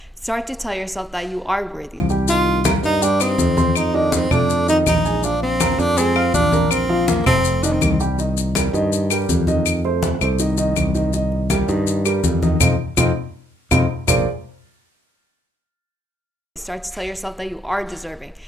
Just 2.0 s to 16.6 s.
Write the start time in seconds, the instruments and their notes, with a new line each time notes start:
Already playing: fingered electric bass C2
2.09 upright piano G3 G4 G5, maracas
2.28 upright piano D#3 D#4 D#5, tenor saxophone F4, high conga, maracas
2.47 high conga
2.65 upright piano A#3 A#4 A#5, high conga, claves, maracas
2.83 fingered electric bass G2, tenor saxophone D#4, high conga, maracas
3.02 upright piano G3 G4 G5, tenor saxophone D4, high conga, maracas
3.20 tenor saxophone C4, upright piano D#4 D#5 D#6, high conga, claves, maracas
3.38 fingered electric bass F2, high conga, maracas
3.57 upright piano C4 C5 C6, high conga, maracas
3.75 tenor saxophone D#4, high conga, claves, maracas
3.94 upright piano D#3 D#4 D#5, tenor saxophone D4, high conga
4.12 tenor saxophone C4, high conga, maracas
4.31 fingered electric bass F2, upright piano A3 A4 A5, tenor saxophone D4, low conga, claves, maracas
4.50 high conga, maracas
4.68 upright piano D#3 D#4 D#5, tenor saxophone D#4, high conga, maracas
4.86 fingered electric bass A#1, tenor saxophone D#4, high conga, claves, maracas
5.05 upright piano G#3 G#4 G#5, maracas
5.23 upright piano F3 F4 F5, tenor saxophone D4, high conga, maracas
5.42 tenor saxophone C4, high conga
5.60 upright piano A#3 A#4 A#5, high conga, claves, maracas
5.79 fingered electric bass F2, tenor saxophone D4, high conga, maracas
5.97 upright piano G#3 G#4 G#5, tenor saxophone C4, high conga, maracas
6.16 upright piano F4 F5 F6, high conga, claves
6.34 fingered electric bass A#1, tenor saxophone D4, high conga, maracas
6.52 upright piano A#3 A#4 A#5, high conga, maracas
6.71 tenor saxophone C4, high conga, claves, maracas
6.89 upright piano F3 F4 F5, high conga
7.08 tenor saxophone A#3, high conga, maracas
7.26 fingered electric bass F1, upright piano A3 A4 A5, tenor saxophone C4, low conga, claves, maracas
7.45 high conga, maracas
7.63 upright piano D#3 D#4 D#5, tenor saxophone D4, high conga, maracas
7.73 tenor saxophone C4
7.81 fingered electric bass C2, tenor saxophone A#3, high conga, claves, maracas
7.92 tenor saxophone C4
8.00 upright piano G3 G4 G5, maracas
8.18 upright piano D#3 D#4 D#5, high conga, maracas
8.37 high conga, maracas
8.55 upright piano G3 G4 A#4, high conga, claves, maracas
8.73 fingered electric bass G2, upright piano D#3 D#4 D#5, high conga, maracas
8.92 high conga, maracas
9.10 upright piano G3 G4 A#4, high conga, claves, maracas
9.29 fingered electric bass F2, high conga, maracas
9.47 upright piano D#3 D#4 D#5, high conga, maracas
9.66 high conga, claves, maracas
9.84 upright piano A3 A4 C5, high conga
10.03 high conga, maracas
10.21 fingered electric bass C2, upright piano A3 A4 C5, claves, maracas
10.39 upright piano D#3 D#4 D#5, maracas
10.57 upright piano D#3 D#4 D#5, high conga, maracas
10.76 fingered electric bass C2, high conga, claves, maracas
10.95 upright piano D#3 D#4 D#5, maracas
11.13 upright piano D#3 D#4 D#5, high conga, maracas
11.32 high conga
11.50 upright piano G3 G4 A#4, high conga, claves, maracas
11.69 fingered electric bass G2, upright piano D#3 D#4 D#5, high conga, maracas
11.87 high conga, maracas
12.05 upright piano G3 G4 A#4, high conga, claves, maracas
12.24 fingered electric bass F2, high conga, maracas
12.42 upright piano D#3 D#4 D#5, high conga, maracas
12.60 fingered electric bass F2, upright piano C4 D#4 F4, low conga, claves, maracas
12.97 fingered electric bass F2, upright piano C4 D#4 F4, low conga, claves, maracas
13.71 fingered electric bass F2, upright piano C4 D#4 F4, low conga, claves, maracas
14.07 fingered electric bass A#1, upright piano A#3 F4 G#4 A#4 C5 D5, low conga, claves, maracas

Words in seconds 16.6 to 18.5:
Start to tell yourself that you are deserving.